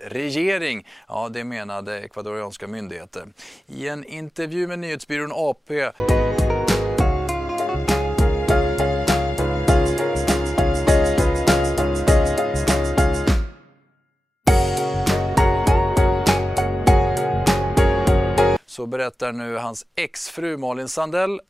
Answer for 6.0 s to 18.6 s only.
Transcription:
Already playing: G#2 B2 D#3 G#3 B3 F#4 G#4 D#5
6.08 G#1 B3 F#4 G#4 B4 D#5, kick, closed hi-hat
6.31 G#4
6.38 G#1 B3 F#4 G#4 D#5, kick, closed hi-hat
6.50 A#4
6.68 G#1 B3 F#4 G#4 A#4, snare, closed hi-hat
6.98 C#2 G#2 C#3 C#4 F#4 G#4 F5, kick, closed hi-hat
7.29 F4, closed hi-hat
7.49 F4
7.58 C#4 F4 G#4 F5, closed hi-hat
7.69 F#4
7.74 C#2
7.88 C#2 C#4 F4 G#4 F5, snare, closed hi-hat
8.18 C#2 C#4 F4 G#4 A#4, kick, closed hi-hat
8.48 C#2 C#4 F4 G#4 F5, kick, closed hi-hat
8.78 C#2 C#4 F4 G#4 F5, closed hi-hat
9.08 C#2 C#4 F4 G#4 F5, snare, closed hi-hat
9.38 C#2 G#2 C#4 F4 G#4 B4, closed hi-hat
9.68 C#2 C#4 F4 G#4 F5, kick, closed hi-hat, shaker
9.86 shaker
9.98 C#4 F4 G#4 A#4, closed hi-hat
10.15 C#2, shaker
10.28 C#2 C#4 F4 G#4 F5, snare, closed hi-hat, shaker
10.46 shaker
10.58 C#2 C#4 F4 G#4 F5, kick, closed hi-hat
10.75 shaker
10.87 C#2 C#4 F4 G#4 D#5, kick, closed hi-hat, shaker
11.05 shaker
11.18 C#2 C#4 F4 G#4 B4, kick, closed hi-hat, shaker
11.36 shaker
11.47 C#2 C#4 F4 G#4 F5, snare, closed hi-hat, shaker
11.64 shaker
11.77 C#2 G#2 C#4 F4 G#4 F5, closed hi-hat
11.95 shaker
12.07 C#2 C#4 F4 G#4 D#5, kick, closed hi-hat, shaker
12.26 shaker
12.38 C#4 F4 G#4 F5, closed hi-hat
12.54 C#2, shaker
12.67 C#2 C#4 F4 G#4 F5, snare, closed hi-hat, shaker
12.85 shaker
12.97 C#2 C#4 F4 G#4 F5, kick, closed hi-hat, shaker
13.14 shaker
13.27 kick, snare
14.47 F#1 A#2 C#3 G#3 C#4 F#4 G#4 A#4 F#5, kick, closed hi-hat, crash
14.77 C#4 F#4 G#4 A#4 F#5, closed hi-hat
14.94 F#1
15.07 F#1 C#4 F#4 G#4 A#4 D#5, snare, closed hi-hat
15.37 F#1 C#4 F#4 G#4 A#4 F#5 A#5, kick, closed hi-hat
15.67 F#1 C#4 F#4 G#4 A#4 F#5 A#5, kick, closed hi-hat
15.97 F#1 C#4 F#4 G#4 A#4 F#5, kick, closed hi-hat
16.27 F#1 C#4 F#4 G#4 A#4 F#5 G#5, snare, closed hi-hat
16.57 F#1 C#4 F#4 G#4 A#4 F#5, closed hi-hat
16.87 F#1 C#3 F3 C#4 F#4 G#4 A#4 F#5 G#5, kick, closed hi-hat
17.16 C#4 F#4 G#4 A#4 F#5, closed hi-hat
17.33 F#1
17.46 F#1 C#4 F#4 G#4 A#4 G#5, snare, closed hi-hat
17.77 F#1 C#4 F#4 G#4 A#4 C#5, kick, closed hi-hat
18.07 F#1 C#4 F#4 G#4 A#4 F#5, kick, closed hi-hat
18.37 F#1 C#4 F#4 G#4 A#4 G#5, closed hi-hat

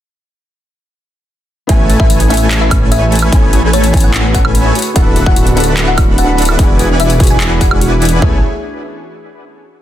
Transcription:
1.67 A1 A3 B3 C#4 E4 G#4 A4 B4 C#5 E5 G#5, kick, closed hi-hat
1.71 G#5
1.89 A4, closed hi-hat
2.00 A1 A3 A4 B4 C#5 E5 G#5, kick
2.10 closed hi-hat
2.20 G#4, closed hi-hat
2.28 B3 C#4 E4 E5, closed hi-hat
2.32 G#5, closed hi-hat
2.37 closed hi-hat
2.51 A4, clap, closed hi-hat
2.61 B4 E5
2.71 kick, closed hi-hat, high woodblock
2.81 G#4
2.91 G#4 E5, closed hi-hat
3.12 A4, closed hi-hat
3.15 closed hi-hat
3.19 B4, closed hi-hat, high woodblock
3.30 A1 A3 B3 C#4 E4 A4 B4 C#5 G#5, kick, closed hi-hat
3.34 G#5
3.43 G#4
3.53 G#4, closed hi-hat
3.63 A1 A3 A4 B4 C#5 G#5
3.73 A4 C#5, closed hi-hat
3.83 B4, closed hi-hat
3.92 B3 C#4 E4, kick, closed hi-hat
3.96 G#5, closed hi-hat
4.00 G#4 F#5, closed hi-hat
4.14 G#4, clap, closed hi-hat
4.34 A4 F#5, kick, closed hi-hat
4.45 B4, high woodblock
4.55 closed hi-hat
4.65 G#4
4.75 D3 B3 E4 F#4, closed hi-hat
4.79 closed hi-hat
4.82 closed hi-hat
4.94 D1 B3 D4 E4 F#4 A4 B4 E5 F#5, kick, closed hi-hat
5.06 B4
5.16 closed hi-hat
5.26 D1 D4 F#4 A4 B4 E5 F#5, kick
5.36 F#4, closed hi-hat
5.47 closed hi-hat
5.55 B3 E4 F#4 A4 F#5, closed hi-hat
5.60 closed hi-hat
5.64 B4, closed hi-hat
5.77 clap, closed hi-hat
5.88 F#4 F#5
5.98 kick, closed hi-hat, high woodblock
6.18 A4 F#5, closed hi-hat
6.28 B4
6.38 closed hi-hat
6.42 closed hi-hat
6.45 F#4, closed hi-hat, high woodblock
6.57 E1 E3 B3 D4 E4 F#4 G#4 B4 D5 F#5 G#5, kick, closed hi-hat
6.61 G#4
6.79 G#4, closed hi-hat
6.90 E1 E4 B4 D5 F#5 G#5
7.00 E5, closed hi-hat
7.10 F#4, closed hi-hat
7.18 B3 D4 F#4, kick, closed hi-hat
7.22 G#4, closed hi-hat
7.27 G#5, closed hi-hat
7.40 G#4, clap, closed hi-hat
7.51 B4
7.61 F#5, kick, closed hi-hat
7.71 F#4, high woodblock
7.81 F#4, closed hi-hat
8.02 G#4, closed hi-hat
8.05 closed hi-hat
8.09 B4, closed hi-hat
8.19 A1 A3 B3 C#4 E4 G#4 A4 B4 C#5 E5 G#5, kick, floor tom
8.25 G#4

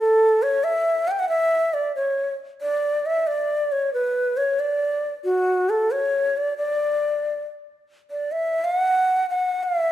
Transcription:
0.00 A4
0.43 C#5
0.64 E5
1.08 F#5 G5
1.19 F#5
1.29 E5
1.74 D5
1.96 C#5
2.61 D5
3.06 E5
3.27 D5
3.72 C#5
3.94 B4
4.37 C#5
4.60 D5
5.24 F#4
5.70 A4
5.91 C#5
6.37 D5
6.57 D5
8.11 D5
8.32 E5
8.65 F5
8.76 F#5
9.30 F#5
9.63 E5

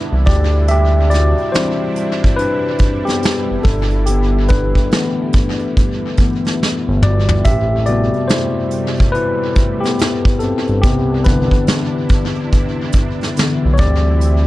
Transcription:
Already playing: E3 B3 D4 E4
0.12 C2
0.25 D2 C3 G3 G4 D5, kick, open hi-hat
0.68 G4 E5, closed hi-hat
1.10 F#4 D5, snare, closed hi-hat
1.38 closed hi-hat
1.52 E3 G3 C4 E4 C5, snare, closed hi-hat
1.96 closed hi-hat
2.24 kick
2.36 D4 B4, closed hi-hat
2.79 kick, closed hi-hat
3.05 B3 G4, snare, closed hi-hat
3.23 snare, closed hi-hat
3.51 G1
3.63 G1 D3 A4, kick, open hi-hat
3.67 D4
3.90 closed hi-hat
4.06 B3 G4, closed hi-hat
4.48 D4 B4, kick, closed hi-hat
4.75 kick
4.91 E3 A3 B3, snare, closed hi-hat
5.33 kick, closed hi-hat
5.59 closed hi-hat
5.77 kick, closed hi-hat
6.17 E3 A3 B3, kick, closed hi-hat
6.45 snare, closed hi-hat
6.63 snare
6.88 G1
7.03 G1 F#4 D5, mid tom
7.29 floor tom
7.44 A1 C3 G3 A3 G4 E5, kick, closed hi-hat
7.86 C3 G3 B3 F#4 D5, closed hi-hat
8.13 closed hi-hat
8.28 E4 C5, snare, closed hi-hat
8.71 closed hi-hat
8.97 kick, closed hi-hat
9.12 E4 B4, closed hi-hat
9.55 kick, closed hi-hat
9.80 G4, closed hi-hat
9.85 B3, snare
9.99 snare, closed hi-hat
10.25 kick
10.39 G1 C4 A4, closed hi-hat
10.67 G1, closed hi-hat
10.82 C2 C3 B3 D4 E4 G4, kick, closed hi-hat
11.24 D3 E3 B3 D4 B4, kick, snare, closed hi-hat
11.51 kick, closed hi-hat
11.67 snare, closed hi-hat
12.09 kick, closed hi-hat
12.35 closed hi-hat
12.52 kick, closed hi-hat
12.92 kick, closed hi-hat
13.21 snare, closed hi-hat
13.37 D3 E3 B3, snare, closed hi-hat
13.65 B1
13.74 C#5, closed hi-hat
13.78 D2 D3 E3 G3 C4 E4 G4 D5, kick
14.21 closed hi-hat

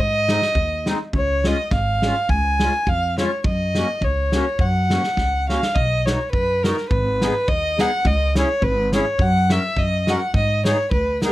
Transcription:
Already playing: G#2
0.00 D#5
0.29 G#3 C4 D#4, snare
0.42 snare
0.55 D#2, kick
0.86 G#3 C4 D#4, snare
1.13 C#2 C#5, kick
1.44 G#3 C#4 F4 D#5, snare
1.71 G#1 F5, kick, snare
2.02 G#3 C#4 F4, snare
2.29 C#2 G#5, kick
2.60 G#3 C#4 F4, snare
2.87 F2 F5, kick
3.18 G#3 C#4 F4 C#5, snare
3.44 F#2 D#5, kick
3.75 A#3 C#4 F#4, snare
4.01 C#2 C#5, kick
4.32 A#3 C#4 F#4, snare
4.59 F#2 F#5, kick
4.90 A#3 C#4 F#4, snare
5.04 snare
5.17 C#2, kick, snare
5.48 A#3 C#4 F#4 F5, snare
5.63 snare
5.75 B1 D#5, kick
6.06 B3 D#4 F#4 C#5, snare, hi-hat pedal
6.31 F#2 B4, kick
6.63 B3 D#4 F#4 A#4, snare, hi-hat pedal
6.78 snare
6.89 G#1 B4, kick
7.21 B3 D#4 G#4, snare, hi-hat pedal
7.48 D#2 D#5, kick
7.79 B3 D#4 G#4 F#5, snare, hi-hat pedal
8.05 C#2 D#5, kick
8.35 C#4 E4 G#4 C#5, snare, hi-hat pedal
8.62 G#1 B4, kick
8.92 C#4 E4 G#4 C#5, snare, hi-hat pedal
9.19 F#2 F#5, kick
9.50 C#4 F#4 A#4 E5, snare, hi-hat pedal
9.76 F#2 D#5, kick
10.07 C#4 F#4 A#4 F#5, snare, hi-hat pedal
10.34 G#2 D#5, kick
10.65 B3 D#4 G#4 C#5, snare, hi-hat pedal
10.91 D2 B4, kick
11.22 B3 D#4 G#4 A#4, snare, hi-hat pedal

